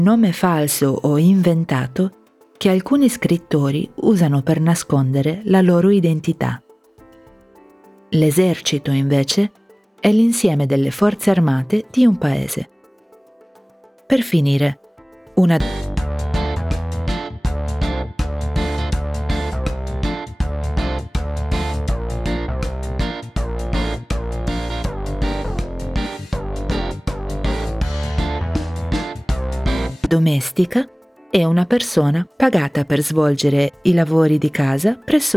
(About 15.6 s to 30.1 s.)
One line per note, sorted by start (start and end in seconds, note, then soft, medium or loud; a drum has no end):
15.60 15.94 G1 medium
15.60 15.70 G3 medium
15.60 15.70 A#3 medium
15.60 15.79 D4 medium
15.60 15.70 D4 medium
15.60 15.79 G4 medium
15.60 15.79 A#4 medium
15.60 kick medium
15.60 open hi-hat medium
15.82 15.89 G2 medium
15.82 15.89 D3 medium
15.82 closed hi-hat soft
15.97 16.53 D2 loud
15.97 kick loud
15.97 closed hi-hat medium
16.19 16.26 D2 medium
16.19 16.26 A2 medium
16.19 closed hi-hat medium
16.34 16.44 F3 medium
16.34 16.44 A3 medium
16.34 16.53 D4 medium
16.34 16.44 D4 medium
16.34 16.53 F4 medium
16.34 16.53 A4 medium
16.34 kick medium
16.34 closed hi-hat medium
16.56 16.63 D2 medium
16.56 17.06 E2 medium
16.56 16.63 A2 medium
16.56 closed hi-hat soft
16.71 kick loud
16.71 cross-stick loud
16.71 closed hi-hat medium
16.92 17.00 D2 medium
16.92 17.00 A2 medium
16.92 closed hi-hat medium
17.08 17.18 F3 medium
17.08 17.18 A3 medium
17.08 17.26 D4 medium
17.08 17.18 D4 medium
17.08 17.27 F4 medium
17.08 17.27 A4 medium
17.08 kick medium
17.08 cross-stick medium
17.08 closed hi-hat medium
17.30 17.37 D2 medium
17.30 17.37 A2 medium
17.45 17.80 D2 medium
17.45 kick loud
17.45 closed hi-hat loud
17.67 17.74 D2 medium
17.67 17.74 A2 medium
17.67 closed hi-hat soft
17.82 18.03 C2 medium
17.82 17.92 F3 medium
17.82 17.92 A3 medium
17.82 18.00 D4 medium
17.82 17.92 D4 medium
17.82 18.01 F4 medium
17.82 18.01 A4 medium
17.82 kick medium
17.82 closed hi-hat medium
18.04 18.11 D2 medium
18.04 18.11 A2 medium
18.19 18.90 D2 medium
18.19 kick loud
18.19 cross-stick loud
18.19 closed hi-hat loud
18.41 18.48 D2 medium
18.41 18.48 A2 medium
18.41 closed hi-hat soft
18.56 18.66 F3 medium
18.56 18.66 A3 medium
18.56 18.75 D4 medium
18.56 18.66 D4 medium
18.56 18.75 F4 medium
18.56 18.75 A4 medium
18.56 kick medium
18.56 open hi-hat medium
18.78 18.85 D2 medium
18.78 18.85 A2 medium
18.78 18.89 D4 medium
18.78 18.88 F4 medium
18.78 18.88 A4 medium
18.78 closed hi-hat soft
18.92 19.49 D2 loud
18.92 kick loud
18.92 closed hi-hat medium
19.14 19.22 D2 medium
19.14 19.22 A2 medium
19.14 closed hi-hat medium
19.29 19.40 F3 medium
19.29 19.40 A3 medium
19.29 19.48 D4 medium
19.29 19.40 D4 medium
19.29 19.49 F4 medium
19.29 19.49 A4 medium
19.29 kick medium
19.29 open hi-hat medium
19.51 20.02 C2 medium
19.51 19.59 D2 medium
19.51 19.59 A2 medium
19.51 closed hi-hat soft
19.66 kick loud
19.66 cross-stick loud
19.66 closed hi-hat medium
19.87 19.96 D2 medium
19.87 19.96 A2 medium
19.87 closed hi-hat medium
20.03 20.14 F3 medium
20.03 20.14 A3 medium
20.03 20.23 D4 medium
20.03 20.14 D4 medium
20.03 20.23 F4 medium
20.03 20.23 A4 medium
20.03 kick loud
20.03 closed hi-hat medium
20.26 20.33 D2 soft
20.26 20.33 A2 medium
20.26 closed hi-hat soft
20.40 20.76 D2 loud
20.40 kick loud
20.40 closed hi-hat medium
20.63 20.70 D2 medium
20.63 20.70 A2 medium
20.63 closed hi-hat soft
20.77 20.99 C2 loud
20.77 20.88 F3 medium
20.77 20.88 A3 medium
20.77 20.97 D4 medium
20.77 20.88 D4 medium
20.77 20.97 F4 medium
20.77 20.97 A4 medium
20.77 kick medium
20.77 closed hi-hat medium
20.99 21.07 D2 medium
20.99 21.07 A2 medium
20.99 closed hi-hat soft
21.15 21.86 D2 loud
21.15 kick loud
21.15 cross-stick medium
21.15 closed hi-hat loud
21.37 21.44 D2 medium
21.37 21.44 A2 medium
21.37 closed hi-hat medium
21.52 21.62 F3 medium
21.52 21.62 A3 medium
21.52 21.71 D4 medium
21.52 21.62 D4 medium
21.52 21.71 F4 medium
21.52 21.71 A4 medium
21.52 kick medium
21.52 open hi-hat medium
21.74 21.81 D2 medium
21.74 21.81 A2 medium
21.74 closed hi-hat soft
21.88 22.45 A#1 medium
21.88 kick loud
21.88 closed hi-hat medium
22.10 22.18 A#2 medium
22.10 closed hi-hat medium
22.26 22.36 F3 medium
22.26 22.36 A#3 medium
22.26 22.45 D4 medium
22.26 22.36 D4 medium
22.26 22.45 F4 medium
22.26 22.45 A#4 medium
22.26 kick medium
22.26 closed hi-hat medium
22.48 22.98 C2 medium
22.48 22.55 A#2 medium
22.63 kick loud
22.63 cross-stick loud
22.63 closed hi-hat loud
22.83 22.92 A#2 medium
22.83 closed hi-hat medium
22.99 23.10 F3 medium
22.99 23.10 A#3 medium
22.99 23.19 D4 medium
22.99 23.11 D4 medium
22.99 23.19 F4 medium
22.99 23.19 A#4 medium
22.99 kick medium
22.99 closed hi-hat medium
23.22 23.29 A#2 medium
23.22 closed hi-hat soft
23.36 23.72 A#1 loud
23.36 kick loud
23.36 closed hi-hat medium
23.59 23.66 A#2 medium
23.59 closed hi-hat soft
23.73 23.95 A1 loud
23.73 23.84 F3 medium
23.73 23.84 A#3 medium
23.73 23.93 D4 loud
23.73 23.84 D4 medium
23.73 23.93 F4 medium
23.73 23.93 A#4 loud
23.73 kick medium
23.73 open hi-hat medium
23.94 24.03 A#2 medium
23.94 closed hi-hat soft
24.10 24.82 A#1 medium
24.10 kick loud
24.10 cross-stick loud
24.10 closed hi-hat loud
24.32 24.40 A#2 medium
24.32 closed hi-hat soft
24.47 24.58 F3 medium
24.47 24.58 A#3 medium
24.47 24.67 D4 medium
24.47 24.58 D4 medium
24.47 24.67 F4 medium
24.47 24.67 A#4 medium
24.47 kick loud
24.47 open hi-hat medium
24.70 24.77 A#2 soft
24.70 24.81 D4 medium
24.70 24.81 F4 medium
24.70 24.80 A#4 medium
24.84 25.41 G1 loud
24.84 kick loud
24.84 closed hi-hat medium
25.06 25.14 G2 medium
25.06 25.14 D3 medium
25.06 closed hi-hat medium
25.22 25.32 G3 medium
25.22 25.32 A#3 medium
25.22 25.41 D4 medium
25.22 25.32 D4 medium
25.22 25.41 G4 medium
25.22 25.42 A#4 medium
25.22 kick medium
25.22 open hi-hat soft
25.44 25.94 F1 medium
25.44 25.51 G2 medium
25.44 25.51 D3 medium
25.59 kick loud
25.59 cross-stick loud
25.59 closed hi-hat medium
25.80 25.88 G2 medium
25.80 25.88 D3 medium
25.80 closed hi-hat medium
25.96 26.06 G3 medium
25.96 26.06 A#3 medium
25.96 26.15 D4 medium
25.96 26.06 D4 medium
25.96 26.15 G4 medium
25.96 26.15 A#4 medium
25.96 kick loud
25.96 open hi-hat medium
26.19 26.25 G2 medium
26.19 26.25 D3 medium
26.33 26.69 G1 medium
26.33 kick loud
26.33 closed hi-hat loud
26.56 26.62 G2 medium
26.56 26.62 D3 medium
26.56 closed hi-hat soft
26.70 26.91 F1 medium
26.70 26.80 G3 medium
26.70 26.80 A#3 medium
26.70 26.89 D4 medium
26.70 26.81 D4 medium
26.70 26.89 G4 medium
26.70 26.90 A#4 medium
26.70 kick medium
26.70 closed hi-hat medium
26.91 26.99 G2 medium
26.91 26.99 D3 medium
26.91 closed hi-hat soft
27.07 27.43 G1 loud
27.07 kick loud
27.07 cross-stick loud
27.07 closed hi-hat loud
27.30 27.36 G2 medium
27.30 27.36 D3 medium
27.30 closed hi-hat medium
27.44 27.80 A1 medium
27.44 27.54 G3 medium
27.44 27.54 A#3 medium
27.44 27.63 D4 medium
27.44 27.55 D4 medium
27.44 27.63 G4 medium
27.44 27.64 A#4 medium
27.44 kick medium
27.44 open hi-hat medium
27.67 27.73 G2 soft
27.67 27.73 D3 soft
27.67 closed hi-hat soft
27.81 28.37 D2 loud
27.81 kick loud
27.81 crash loud
28.03 28.10 D2 medium
28.03 28.10 A2 medium
28.03 closed hi-hat medium
28.18 28.28 F3 medium
28.18 28.28 A3 medium
28.18 28.37 D4 medium
28.18 28.29 D4 medium
28.18 28.37 F4 medium
28.18 28.38 A4 medium
28.18 kick medium
28.18 closed hi-hat medium
28.41 28.47 D2 medium
28.41 28.90 E2 medium
28.41 28.47 A2 medium
28.55 kick loud
28.55 snare loud
28.55 closed hi-hat medium
28.76 28.85 D2 medium
28.76 28.85 A2 medium
28.76 closed hi-hat medium
28.92 29.03 F3 medium
28.92 29.03 A3 medium
28.92 29.11 D4 medium
28.92 29.03 D4 medium
28.92 29.11 F4 medium
28.92 29.11 A4 medium
28.92 kick loud
28.92 snare medium
28.92 closed hi-hat medium
29.15 29.21 D2 medium
29.15 29.21 A2 medium
29.15 closed hi-hat soft
29.29 29.65 C2 loud
29.29 kick loud
29.29 closed hi-hat loud
29.52 29.58 C3 medium
29.52 closed hi-hat medium
29.66 29.87 A#1 medium
29.66 29.85 G3 medium
29.66 29.76 G3 medium
29.66 29.76 C4 medium
29.66 29.85 C4 loud
29.66 29.77 E4 medium
29.66 29.85 E4 loud
29.66 kick medium
29.66 open hi-hat medium
29.89 29.95 C3 medium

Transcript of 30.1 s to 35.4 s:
domestica è una persona pagata per svolgere i lavori di casa presso